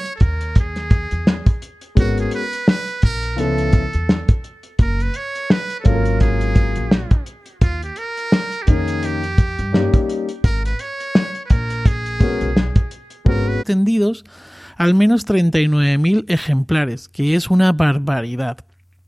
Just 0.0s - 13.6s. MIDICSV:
0, 0, Header, 1, 5, 480
1, 0, Start_track
1, 0, Tempo, 705882
1, 1339, Time_signature, 4, 2, 24, 8
1, 9273, End_track
2, 0, Start_track
2, 0, Title_t, "Muted trumpet"
2, 0, Program_c, 0, 59
2, 0, Note_on_c, 0, 73, 117
2, 81, Note_off_c, 0, 73, 0
2, 108, Note_on_c, 0, 69, 66
2, 148, Note_on_c, 0, 70, 95
2, 158, Note_off_c, 0, 69, 0
2, 383, Note_off_c, 0, 70, 0
2, 401, Note_on_c, 0, 68, 83
2, 1083, Note_off_c, 0, 68, 0
2, 1359, Note_on_c, 0, 66, 92
2, 1479, Note_off_c, 0, 66, 0
2, 1495, Note_on_c, 0, 68, 75
2, 1581, Note_off_c, 0, 68, 0
2, 1597, Note_on_c, 0, 71, 104
2, 1811, Note_off_c, 0, 71, 0
2, 1829, Note_on_c, 0, 71, 105
2, 2048, Note_off_c, 0, 71, 0
2, 2071, Note_on_c, 0, 70, 100
2, 2306, Note_on_c, 0, 69, 92
2, 2317, Note_off_c, 0, 70, 0
2, 3023, Note_off_c, 0, 69, 0
2, 3273, Note_on_c, 0, 70, 96
2, 3415, Note_on_c, 0, 71, 95
2, 3425, Note_off_c, 0, 70, 0
2, 3511, Note_on_c, 0, 73, 111
2, 3521, Note_off_c, 0, 71, 0
2, 3750, Note_on_c, 0, 71, 98
2, 3760, Note_off_c, 0, 73, 0
2, 3942, Note_off_c, 0, 71, 0
2, 3946, Note_on_c, 0, 69, 66
2, 3990, Note_on_c, 0, 70, 97
2, 4000, Note_off_c, 0, 69, 0
2, 4222, Note_off_c, 0, 70, 0
2, 4226, Note_on_c, 0, 68, 87
2, 4915, Note_off_c, 0, 68, 0
2, 5188, Note_on_c, 0, 65, 96
2, 5313, Note_off_c, 0, 65, 0
2, 5328, Note_on_c, 0, 67, 96
2, 5427, Note_on_c, 0, 70, 118
2, 5437, Note_off_c, 0, 67, 0
2, 5862, Note_on_c, 0, 67, 68
2, 5872, Note_off_c, 0, 70, 0
2, 5908, Note_on_c, 0, 68, 102
2, 5918, Note_off_c, 0, 67, 0
2, 6155, Note_on_c, 0, 67, 100
2, 6166, Note_off_c, 0, 68, 0
2, 6867, Note_off_c, 0, 67, 0
2, 7106, Note_on_c, 0, 70, 109
2, 7232, Note_off_c, 0, 70, 0
2, 7245, Note_on_c, 0, 71, 93
2, 7347, Note_on_c, 0, 73, 116
2, 7357, Note_off_c, 0, 71, 0
2, 7783, Note_off_c, 0, 73, 0
2, 7791, Note_on_c, 0, 71, 70
2, 7833, Note_on_c, 0, 70, 104
2, 7844, Note_off_c, 0, 71, 0
2, 8073, Note_on_c, 0, 68, 94
2, 8083, Note_off_c, 0, 70, 0
2, 8786, Note_off_c, 0, 68, 0
2, 9032, Note_on_c, 0, 70, 99
2, 9168, Note_on_c, 0, 71, 92
2, 9178, Note_off_c, 0, 70, 0
2, 9273, Note_off_c, 0, 71, 0
2, 9273, End_track
3, 0, Start_track
3, 0, Title_t, "Grand piano"
3, 0, Program_c, 1, 0
3, 1327, Note_on_c, 1, 56, 66
3, 1333, Note_on_c, 1, 59, 57
3, 1338, Note_on_c, 1, 61, 60
3, 1346, Note_on_c, 1, 66, 53
3, 1350, Note_on_c, 1, 70, 65
3, 1628, Note_off_c, 1, 56, 0
3, 1631, Note_off_c, 1, 59, 0
3, 1634, Note_off_c, 1, 61, 0
3, 1638, Note_off_c, 1, 66, 0
3, 1640, Note_off_c, 1, 70, 0
3, 2287, Note_on_c, 1, 53, 56
3, 2293, Note_on_c, 1, 59, 55
3, 2299, Note_on_c, 1, 61, 51
3, 2303, Note_on_c, 1, 64, 54
3, 2311, Note_on_c, 1, 69, 66
3, 2588, Note_off_c, 1, 53, 0
3, 2591, Note_off_c, 1, 59, 0
3, 2594, Note_off_c, 1, 61, 0
3, 2596, Note_off_c, 1, 64, 0
3, 2600, Note_off_c, 1, 69, 0
3, 3969, Note_on_c, 1, 54, 65
3, 3975, Note_on_c, 1, 58, 59
3, 3980, Note_on_c, 1, 61, 66
3, 3984, Note_on_c, 1, 65, 63
3, 3991, Note_on_c, 1, 69, 60
3, 4036, Note_off_c, 1, 69, 0
3, 4037, Note_on_c, 1, 70, 78
3, 4653, Note_off_c, 1, 54, 0
3, 4656, Note_off_c, 1, 58, 0
3, 4659, Note_off_c, 1, 61, 0
3, 4661, Note_off_c, 1, 65, 0
3, 4688, Note_off_c, 1, 70, 0
3, 5892, Note_on_c, 1, 51, 64
3, 5898, Note_on_c, 1, 58, 55
3, 5903, Note_on_c, 1, 61, 51
3, 5909, Note_on_c, 1, 63, 52
3, 5915, Note_on_c, 1, 70, 61
3, 6247, Note_off_c, 1, 51, 0
3, 6249, Note_off_c, 1, 58, 0
3, 6252, Note_off_c, 1, 61, 0
3, 6255, Note_off_c, 1, 63, 0
3, 6258, Note_off_c, 1, 70, 0
3, 6613, Note_on_c, 1, 55, 69
3, 6618, Note_on_c, 1, 58, 62
3, 6623, Note_on_c, 1, 61, 60
3, 6630, Note_on_c, 1, 63, 64
3, 6635, Note_on_c, 1, 67, 74
3, 6967, Note_off_c, 1, 55, 0
3, 6969, Note_off_c, 1, 58, 0
3, 6972, Note_off_c, 1, 61, 0
3, 6976, Note_off_c, 1, 63, 0
3, 6978, Note_off_c, 1, 67, 0
3, 8292, Note_on_c, 1, 56, 65
3, 8297, Note_on_c, 1, 59, 63
3, 8302, Note_on_c, 1, 61, 69
3, 8308, Note_on_c, 1, 66, 67
3, 8314, Note_on_c, 1, 70, 74
3, 8475, Note_off_c, 1, 56, 0
3, 8477, Note_off_c, 1, 59, 0
3, 8480, Note_off_c, 1, 61, 0
3, 8483, Note_off_c, 1, 66, 0
3, 8485, Note_off_c, 1, 70, 0
3, 9008, Note_on_c, 1, 56, 69
3, 9015, Note_on_c, 1, 59, 59
3, 9020, Note_on_c, 1, 61, 61
3, 9026, Note_on_c, 1, 66, 68
3, 9031, Note_on_c, 1, 71, 71
3, 9273, Note_off_c, 1, 56, 0
3, 9273, Note_off_c, 1, 59, 0
3, 9273, Note_off_c, 1, 61, 0
3, 9273, Note_off_c, 1, 66, 0
3, 9273, Note_off_c, 1, 71, 0
3, 9273, End_track
4, 0, Start_track
4, 0, Title_t, "Upright bass"
4, 0, Program_c, 2, 32
4, 144, Note_on_c, 2, 39, 95
4, 733, Note_off_c, 2, 39, 0
4, 762, Note_on_c, 2, 40, 78
4, 949, Note_off_c, 2, 40, 0
4, 1341, Note_on_c, 2, 32, 82
4, 1529, Note_off_c, 2, 32, 0
4, 2063, Note_on_c, 2, 34, 74
4, 2304, Note_off_c, 2, 34, 0
4, 2304, Note_on_c, 2, 37, 96
4, 2600, Note_off_c, 2, 37, 0
4, 2682, Note_on_c, 2, 40, 74
4, 2869, Note_off_c, 2, 40, 0
4, 3259, Note_on_c, 2, 30, 92
4, 3448, Note_off_c, 2, 30, 0
4, 3983, Note_on_c, 2, 32, 87
4, 4573, Note_off_c, 2, 32, 0
4, 4602, Note_on_c, 2, 34, 74
4, 4789, Note_off_c, 2, 34, 0
4, 5180, Note_on_c, 2, 39, 91
4, 5368, Note_off_c, 2, 39, 0
4, 5902, Note_on_c, 2, 41, 88
4, 6492, Note_off_c, 2, 41, 0
4, 6521, Note_on_c, 2, 43, 82
4, 6708, Note_off_c, 2, 43, 0
4, 7101, Note_on_c, 2, 32, 89
4, 7289, Note_off_c, 2, 32, 0
4, 7825, Note_on_c, 2, 34, 84
4, 8413, Note_off_c, 2, 34, 0
4, 8443, Note_on_c, 2, 35, 71
4, 8630, Note_off_c, 2, 35, 0
4, 9019, Note_on_c, 2, 32, 92
4, 9208, Note_off_c, 2, 32, 0
4, 9273, End_track
5, 0, Start_track
5, 0, Title_t, "Drums"
5, 36, Note_on_c, 9, 42, 46
5, 104, Note_off_c, 9, 42, 0
5, 136, Note_on_c, 9, 42, 76
5, 142, Note_on_c, 9, 36, 91
5, 204, Note_off_c, 9, 42, 0
5, 210, Note_off_c, 9, 36, 0
5, 276, Note_on_c, 9, 42, 61
5, 344, Note_off_c, 9, 42, 0
5, 376, Note_on_c, 9, 42, 86
5, 381, Note_on_c, 9, 36, 87
5, 444, Note_off_c, 9, 42, 0
5, 449, Note_off_c, 9, 36, 0
5, 516, Note_on_c, 9, 42, 46
5, 519, Note_on_c, 9, 38, 35
5, 584, Note_off_c, 9, 42, 0
5, 587, Note_off_c, 9, 38, 0
5, 615, Note_on_c, 9, 42, 64
5, 618, Note_on_c, 9, 36, 90
5, 683, Note_off_c, 9, 42, 0
5, 686, Note_off_c, 9, 36, 0
5, 755, Note_on_c, 9, 42, 49
5, 823, Note_off_c, 9, 42, 0
5, 864, Note_on_c, 9, 38, 95
5, 932, Note_off_c, 9, 38, 0
5, 995, Note_on_c, 9, 42, 56
5, 996, Note_on_c, 9, 36, 92
5, 1063, Note_off_c, 9, 42, 0
5, 1064, Note_off_c, 9, 36, 0
5, 1102, Note_on_c, 9, 42, 69
5, 1170, Note_off_c, 9, 42, 0
5, 1233, Note_on_c, 9, 42, 52
5, 1301, Note_off_c, 9, 42, 0
5, 1338, Note_on_c, 9, 42, 90
5, 1339, Note_on_c, 9, 36, 113
5, 1406, Note_off_c, 9, 42, 0
5, 1407, Note_off_c, 9, 36, 0
5, 1479, Note_on_c, 9, 42, 48
5, 1547, Note_off_c, 9, 42, 0
5, 1573, Note_on_c, 9, 42, 73
5, 1641, Note_off_c, 9, 42, 0
5, 1718, Note_on_c, 9, 42, 51
5, 1786, Note_off_c, 9, 42, 0
5, 1821, Note_on_c, 9, 38, 124
5, 1889, Note_off_c, 9, 38, 0
5, 1954, Note_on_c, 9, 42, 47
5, 2022, Note_off_c, 9, 42, 0
5, 2053, Note_on_c, 9, 42, 80
5, 2062, Note_on_c, 9, 36, 84
5, 2121, Note_off_c, 9, 42, 0
5, 2130, Note_off_c, 9, 36, 0
5, 2194, Note_on_c, 9, 42, 51
5, 2262, Note_off_c, 9, 42, 0
5, 2298, Note_on_c, 9, 42, 80
5, 2366, Note_off_c, 9, 42, 0
5, 2435, Note_on_c, 9, 42, 49
5, 2503, Note_off_c, 9, 42, 0
5, 2533, Note_on_c, 9, 42, 64
5, 2538, Note_on_c, 9, 36, 88
5, 2601, Note_off_c, 9, 42, 0
5, 2606, Note_off_c, 9, 36, 0
5, 2673, Note_on_c, 9, 42, 51
5, 2741, Note_off_c, 9, 42, 0
5, 2783, Note_on_c, 9, 38, 90
5, 2851, Note_off_c, 9, 38, 0
5, 2914, Note_on_c, 9, 42, 53
5, 2916, Note_on_c, 9, 36, 92
5, 2982, Note_off_c, 9, 42, 0
5, 2984, Note_off_c, 9, 36, 0
5, 3020, Note_on_c, 9, 42, 58
5, 3088, Note_off_c, 9, 42, 0
5, 3150, Note_on_c, 9, 42, 51
5, 3218, Note_off_c, 9, 42, 0
5, 3255, Note_on_c, 9, 42, 85
5, 3258, Note_on_c, 9, 36, 99
5, 3323, Note_off_c, 9, 42, 0
5, 3326, Note_off_c, 9, 36, 0
5, 3400, Note_on_c, 9, 42, 50
5, 3468, Note_off_c, 9, 42, 0
5, 3494, Note_on_c, 9, 42, 78
5, 3562, Note_off_c, 9, 42, 0
5, 3639, Note_on_c, 9, 42, 55
5, 3707, Note_off_c, 9, 42, 0
5, 3742, Note_on_c, 9, 38, 114
5, 3810, Note_off_c, 9, 38, 0
5, 3877, Note_on_c, 9, 42, 50
5, 3945, Note_off_c, 9, 42, 0
5, 3976, Note_on_c, 9, 42, 80
5, 3983, Note_on_c, 9, 36, 92
5, 4044, Note_off_c, 9, 42, 0
5, 4051, Note_off_c, 9, 36, 0
5, 4116, Note_on_c, 9, 42, 55
5, 4184, Note_off_c, 9, 42, 0
5, 4217, Note_on_c, 9, 42, 81
5, 4222, Note_on_c, 9, 36, 89
5, 4285, Note_off_c, 9, 42, 0
5, 4290, Note_off_c, 9, 36, 0
5, 4358, Note_on_c, 9, 42, 44
5, 4426, Note_off_c, 9, 42, 0
5, 4456, Note_on_c, 9, 42, 66
5, 4459, Note_on_c, 9, 36, 92
5, 4524, Note_off_c, 9, 42, 0
5, 4527, Note_off_c, 9, 36, 0
5, 4593, Note_on_c, 9, 42, 48
5, 4661, Note_off_c, 9, 42, 0
5, 4702, Note_on_c, 9, 38, 97
5, 4770, Note_off_c, 9, 38, 0
5, 4833, Note_on_c, 9, 42, 54
5, 4836, Note_on_c, 9, 36, 92
5, 4901, Note_off_c, 9, 42, 0
5, 4904, Note_off_c, 9, 36, 0
5, 4939, Note_on_c, 9, 42, 67
5, 5007, Note_off_c, 9, 42, 0
5, 5071, Note_on_c, 9, 42, 49
5, 5139, Note_off_c, 9, 42, 0
5, 5177, Note_on_c, 9, 42, 89
5, 5179, Note_on_c, 9, 36, 121
5, 5245, Note_off_c, 9, 42, 0
5, 5247, Note_off_c, 9, 36, 0
5, 5320, Note_on_c, 9, 42, 52
5, 5388, Note_off_c, 9, 42, 0
5, 5412, Note_on_c, 9, 42, 80
5, 5480, Note_off_c, 9, 42, 0
5, 5558, Note_on_c, 9, 42, 52
5, 5626, Note_off_c, 9, 42, 0
5, 5660, Note_on_c, 9, 38, 112
5, 5728, Note_off_c, 9, 38, 0
5, 5794, Note_on_c, 9, 42, 46
5, 5862, Note_off_c, 9, 42, 0
5, 5895, Note_on_c, 9, 42, 77
5, 5902, Note_on_c, 9, 36, 88
5, 5963, Note_off_c, 9, 42, 0
5, 5970, Note_off_c, 9, 36, 0
5, 6036, Note_on_c, 9, 42, 57
5, 6104, Note_off_c, 9, 42, 0
5, 6137, Note_on_c, 9, 42, 83
5, 6205, Note_off_c, 9, 42, 0
5, 6279, Note_on_c, 9, 42, 48
5, 6347, Note_off_c, 9, 42, 0
5, 6378, Note_on_c, 9, 42, 65
5, 6380, Note_on_c, 9, 36, 95
5, 6446, Note_off_c, 9, 42, 0
5, 6448, Note_off_c, 9, 36, 0
5, 6517, Note_on_c, 9, 42, 46
5, 6585, Note_off_c, 9, 42, 0
5, 6626, Note_on_c, 9, 38, 85
5, 6694, Note_off_c, 9, 38, 0
5, 6756, Note_on_c, 9, 42, 51
5, 6757, Note_on_c, 9, 36, 83
5, 6824, Note_off_c, 9, 42, 0
5, 6825, Note_off_c, 9, 36, 0
5, 6864, Note_on_c, 9, 42, 61
5, 6932, Note_off_c, 9, 42, 0
5, 6995, Note_on_c, 9, 42, 52
5, 7063, Note_off_c, 9, 42, 0
5, 7100, Note_on_c, 9, 36, 113
5, 7100, Note_on_c, 9, 42, 91
5, 7168, Note_off_c, 9, 36, 0
5, 7168, Note_off_c, 9, 42, 0
5, 7245, Note_on_c, 9, 42, 56
5, 7313, Note_off_c, 9, 42, 0
5, 7338, Note_on_c, 9, 42, 80
5, 7406, Note_off_c, 9, 42, 0
5, 7482, Note_on_c, 9, 42, 53
5, 7550, Note_off_c, 9, 42, 0
5, 7584, Note_on_c, 9, 38, 108
5, 7652, Note_off_c, 9, 38, 0
5, 7717, Note_on_c, 9, 42, 47
5, 7785, Note_off_c, 9, 42, 0
5, 7818, Note_on_c, 9, 42, 77
5, 7823, Note_on_c, 9, 36, 93
5, 7886, Note_off_c, 9, 42, 0
5, 7891, Note_off_c, 9, 36, 0
5, 7958, Note_on_c, 9, 42, 59
5, 8026, Note_off_c, 9, 42, 0
5, 8061, Note_on_c, 9, 42, 89
5, 8062, Note_on_c, 9, 36, 98
5, 8129, Note_off_c, 9, 42, 0
5, 8130, Note_off_c, 9, 36, 0
5, 8200, Note_on_c, 9, 42, 44
5, 8268, Note_off_c, 9, 42, 0
5, 8300, Note_on_c, 9, 36, 94
5, 8300, Note_on_c, 9, 42, 67
5, 8368, Note_off_c, 9, 36, 0
5, 8368, Note_off_c, 9, 42, 0
5, 8438, Note_on_c, 9, 42, 48
5, 8506, Note_off_c, 9, 42, 0
5, 8544, Note_on_c, 9, 38, 89
5, 8612, Note_off_c, 9, 38, 0
5, 8673, Note_on_c, 9, 42, 54
5, 8676, Note_on_c, 9, 36, 88
5, 8741, Note_off_c, 9, 42, 0
5, 8744, Note_off_c, 9, 36, 0
5, 8779, Note_on_c, 9, 42, 66
5, 8847, Note_off_c, 9, 42, 0
5, 8910, Note_on_c, 9, 42, 48
5, 8978, Note_off_c, 9, 42, 0
5, 9018, Note_on_c, 9, 36, 118
5, 9086, Note_off_c, 9, 36, 0
5, 9273, End_track
0, 0, End_of_file